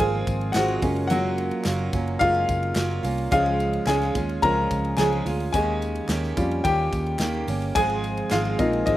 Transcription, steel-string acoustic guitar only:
0.00 0.55 F3 medium
0.00 0.54 G#3 medium
0.00 0.55 C4 medium
0.00 0.56 F4 medium
0.54 0.82 G#2 medium
0.54 0.83 D#3 loud
0.54 0.83 F3 loud
0.54 0.83 G#3 medium
0.54 0.83 C4 loud
0.54 0.80 F4 loud
0.82 1.09 A#3 medium
0.82 1.10 C#4 medium
0.82 1.10 F4 medium
1.10 1.65 F#3 loud
1.10 1.66 A#3 loud
1.10 1.67 C#4 loud
1.10 1.68 F4 medium
1.66 1.94 F#3 medium
1.66 1.94 A#3 loud
1.66 1.93 C#4 medium
1.66 1.92 F4 loud
1.93 2.20 A#3 medium
1.93 2.21 C#4 medium
1.93 2.21 F4 medium
2.20 2.74 F#3 medium
2.20 2.75 A#3 medium
2.20 2.77 C#4 medium
2.20 2.77 F4 medium
2.75 3.04 F#3 medium
2.75 3.04 A#3 medium
2.75 3.03 C#4 loud
2.75 3.02 F4 loud
3.03 3.32 A#3 medium
3.03 3.32 C#4 medium
3.03 3.32 F4 medium
3.31 3.86 C#3 medium
3.31 3.86 F3 loud
3.31 3.87 G#3 medium
3.31 3.88 C#4 medium
3.31 3.88 F4 medium
3.87 4.15 C#3 medium
3.87 4.15 F3 medium
3.87 4.16 G#3 loud
3.87 4.15 C#4 loud
3.87 4.14 F4 medium
4.15 4.42 G#3 soft
4.15 4.43 C#4 medium
4.15 4.43 F4 medium
4.42 4.98 F3 medium
4.42 4.98 G#3 medium
4.42 4.99 C#4 medium
4.42 4.99 F4 medium
4.98 5.26 C#3 medium
4.98 5.26 F3 loud
4.98 5.27 G#3 loud
4.98 5.26 C#4 medium
4.98 5.25 F4 loud
5.26 5.54 G#3 medium
5.26 5.54 C#4 medium
5.26 5.54 F4 medium
5.54 6.09 D#3 medium
5.54 6.08 A#3 medium
5.54 6.09 C#4 loud
5.54 6.10 G4 loud
6.09 6.37 D#3 medium
6.09 6.37 A#3 loud
6.09 6.37 C#4 medium
6.09 6.36 G4 loud
6.37 6.64 A#3 medium
6.37 6.65 C#4 medium
6.37 6.65 G4 medium
6.64 7.20 D#3 medium
6.64 7.20 A#3 medium
6.64 7.20 C#4 medium
6.64 7.21 G4 medium
7.20 7.48 D#3 loud
7.20 7.48 A#3 loud
7.20 7.48 C#4 loud
7.20 7.46 G4 loud
7.47 7.76 A#3 medium
7.47 7.76 C#4 medium
7.47 7.75 G4 medium
7.75 8.29 G#2 medium
7.75 8.30 D#3 medium
7.75 8.31 F3 medium
7.75 8.31 G#3 loud
7.75 8.31 C4 medium
7.75 8.32 F4 loud
8.30 8.58 G#2 medium
8.30 8.59 D#3 medium
8.30 8.59 F3 loud
8.30 8.59 G#3 medium
8.30 8.58 C4 medium
8.30 8.57 F4 medium
8.59 8.85 F3 medium
8.59 8.86 G#3 medium
8.59 8.87 C4 medium
8.59 8.86 F4 medium
8.86 8.96 F3 medium
8.86 8.96 G#3 medium
8.86 8.96 C4 medium
8.86 8.96 F4 medium

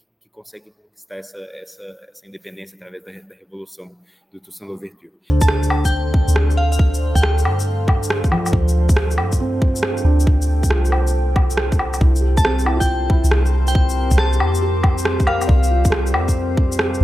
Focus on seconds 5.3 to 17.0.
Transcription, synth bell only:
5.41 5.64 A5 medium
5.85 6.08 G5 medium
6.57 6.67 F5 medium
6.72 6.77 F5 medium
7.15 7.20 G5 medium
7.22 7.32 G5 medium
12.37 12.60 A5 medium
12.80 13.03 G5 medium
13.68 14.11 G5 medium
14.19 14.42 A5 medium
15.27 15.71 F5 medium

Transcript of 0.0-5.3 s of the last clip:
que consegue conquistar essa, essa, essa independência através da, da revolução do Toussaint Louverture.